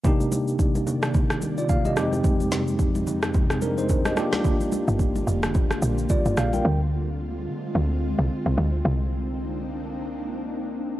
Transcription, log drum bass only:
X:1
M:4/4
L:1/16
Q:"Swing 16ths" 1/4=109
K:Cm
V:1 name="Log drum bass" clef=bass
z16 | z16 | z3 G,,,3 F,,,4 B,,,2 z G,,, B,,,2 | D,,6 D,2 D,,3 C,, z C,, D,,2 |
C,,16 |]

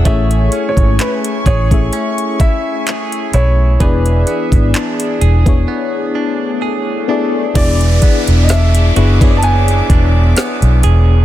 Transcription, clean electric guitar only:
X:1
M:4/4
L:1/16
Q:"Swing 16ths" 1/4=64
K:Emix
V:1 name="Clean electric guitar"
[A,G]2 C2 E2 G2 C2 E2 G2 E2 | [E,G]2 B,2 D2 G2 B,2 D2 G2 D2 | E,2 B,2 D2 F G B,2 D2 B,2 G2 |]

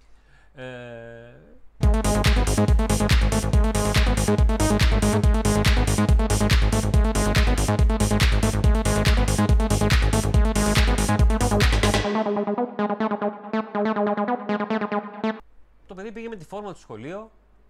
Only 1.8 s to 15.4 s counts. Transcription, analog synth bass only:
X:1
M:4/4
L:1/16
Q:1/4=141
K:G#phr
V:1 name="Analog synth bass" clef=bass
z2 G,,, G,,, z G,,, G,,, G,, z2 G,,, G,,, z G,,, G,,, G,,, | z2 G,,, G,,, z G,,, G,,, G,, z2 G,,, G,,, z G,,, G,,, G,, | z2 G,,, G,,, z G,,, G,,, G,, z2 G,,, G,,, z G,,, G,,, G,,, | z2 G,,, G,,, z G,,, G,,, G,, z2 G,,, G,,, z G,,, G,,, G,,, |
z2 G,,, G,,, z G,,, G,,, G,, z2 G,,, G,,, z G,,, G,,, G,,, | z2 G,,, G,,, z G,,, G,,, G,, z2 G,,, G,,, z G,,, G,,, G,,, | z16 | z16 |]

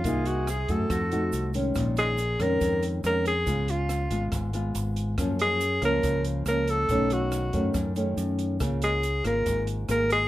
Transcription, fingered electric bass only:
X:1
M:4/4
L:1/8
Q:1/4=140
K:Bbm
V:1 name="Fingered electric bass" clef=bass
C,,3 G,, F,,2 C,,2 | B,,,3 F,, F,,2 F,,2 | D,,3 A,,, A,,,2 A,,,2 | G,,3 D,, D,,2 D,,2 |
=B,,,3 ^F,, F,,2 F,,2 | D,,3 A,,, A,,,2 A,,,2 |]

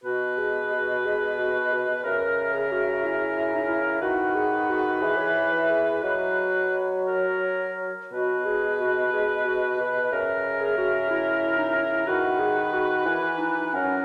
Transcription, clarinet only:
X:1
M:3/4
L:1/8
Q:1/4=179
K:B
V:1 name="Clarinet"
F2 G2 F2 | G2 F2 B2 | A3 G F2 | E3 D E2 |
F2 G2 F2 | G c2 B G2 | F6- | F4- F z |
F2 G2 F2 | G2 F2 B2 | A3 G F2 | E3 D E2 |
F2 G2 F2 | E2 D2 C2 |]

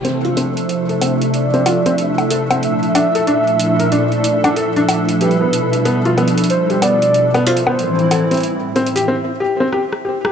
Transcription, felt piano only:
X:1
M:4/4
L:1/16
Q:"Swing 16ths" 1/4=93
K:Dm
V:1 name="Felt piano"
C F C z2 A C z2 C F C z2 A C | z2 D A D z2 B D z2 D A D z2 | G =B, z2 B, F B, z2 G B, z2 B, F B, | z2 A C z2 C G C z G C G z G G |]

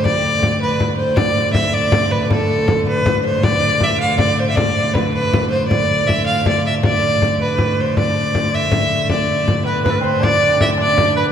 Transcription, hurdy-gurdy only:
X:1
M:6/8
L:1/8
Q:3/8=106
K:Am
V:1 name="Hurdy-gurdy" clef=bass
[D,A,]6 | [D,A,]6- | [D,A,]6- | [D,A,]6- |
[D,A,]6 | [D,A,]6- | [D,A,]6- | [D,A,]6- |
[D,A,]6 | [D,A,]6 |]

